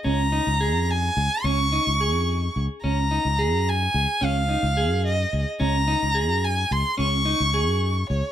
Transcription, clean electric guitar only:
X:1
M:5/8
L:1/8
Q:1/4=108
K:Ebdor
V:1 name="Clean electric guitar"
D E A2 z | D E A2 z | D E A2 z | D E A2 z |
D E A2 z | D E A2 z |]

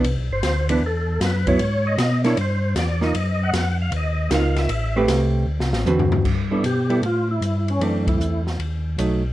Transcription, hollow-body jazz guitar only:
X:1
M:4/4
L:1/8
Q:"Swing" 1/4=155
K:G
V:1 name="Hollow-body jazz guitar"
z3 [E,B,D] z3 [F,B,E] | z3 [_B,DE] z3 [B,_E=F] | z6 [_B,_E=F]2 | z [A,CGB]3 z2 [D,CFB]2 |
z [G,B,EA] z [G,B,EA] z4 | [E,A,C]3 z3 [F,A,^D] z |]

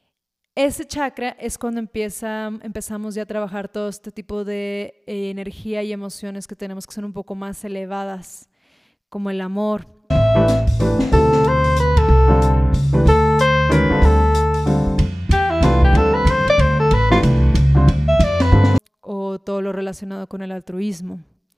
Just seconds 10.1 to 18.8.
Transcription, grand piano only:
X:1
M:3/4
L:1/8
Q:"Swing" 1/4=186
K:Ddor
V:1 name="Grand piano"
z [E,A,DGB] z2 [E,A,DGB] z | [B,,C,F,EG]4- [B,,C,F,EG] z | z [D,G,CFA]3 z [E,A,DGB] | z4 [_E,^G,^C^F_B] [D,=G,=C=FA]- |
[D,G,CFA] z3 [D,G,CFA]2 | z4 [E,A,DGB]2 | [D,G,CFA]4- [D,G,CFA] z | z [E,A,DGB]3 z [D,G,CFc] |
z4 [D,G,CFA]2 |]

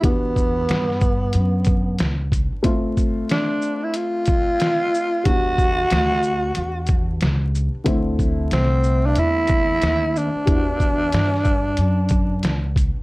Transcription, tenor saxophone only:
X:1
M:4/4
L:1/16
Q:"Swing 16ths" 1/4=92
K:Ephr
V:1 name="Tenor saxophone"
B,12- B,2 z2 | z4 D3 E F8 | ^F12 z4 | z4 C3 D E6 D2- |
D12- D2 z2 |]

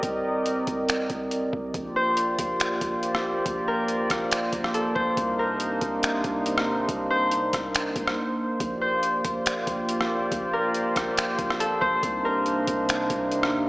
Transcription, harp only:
X:1
M:4/4
L:1/8
Q:1/4=140
K:Bb
V:1 name="Harp"
z8 | z c4- c z2 | z B4- B A c | z B4- B z2 |
z c6- c | z c4- c z2 | z B4- B A c | z B4- B z2 |]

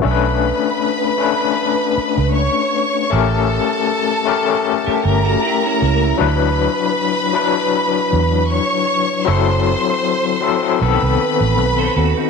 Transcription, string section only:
X:1
M:4/4
L:1/8
Q:"Swing 16ths" 1/4=78
K:Bm
V:1 name="String section"
[Bb]6 [cc']2 | [Aa]4- [Aa] [_B_b]3 | [Bb]6 [cc']2 | [=c=c']4 [Bb]4 |]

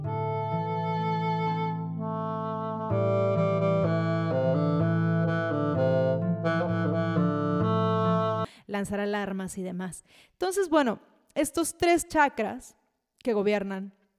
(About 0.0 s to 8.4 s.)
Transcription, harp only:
X:1
M:3/4
L:1/8
Q:1/4=63
K:Am
V:1 name="Harp" clef=bass
A,, E, A, C3 | A,, E, A,, E, A,, E, | A,, F, A,, F, A,, F, |]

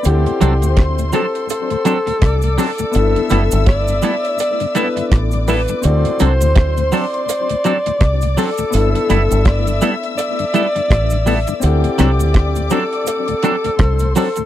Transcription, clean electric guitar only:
X:1
M:4/4
L:1/8
Q:"Swing 16ths" 1/4=83
K:G
V:1 name="Clean electric guitar"
z [F,CDA] z [F,CDA] z [F,CDA] z [F,CDA] | z [G,B,EA] z [G,B,EA] z [G,B,EA] z [G,B,EA] | z [F,CDA] z [F,CDA] z [F,CDA] z [F,CDA] | z [G,B,EA] z [G,B,EA] z [G,B,EA] z [G,B,EA] |
z [F,CDA] z [F,CDA] z [F,CDA] z [F,CDA] |]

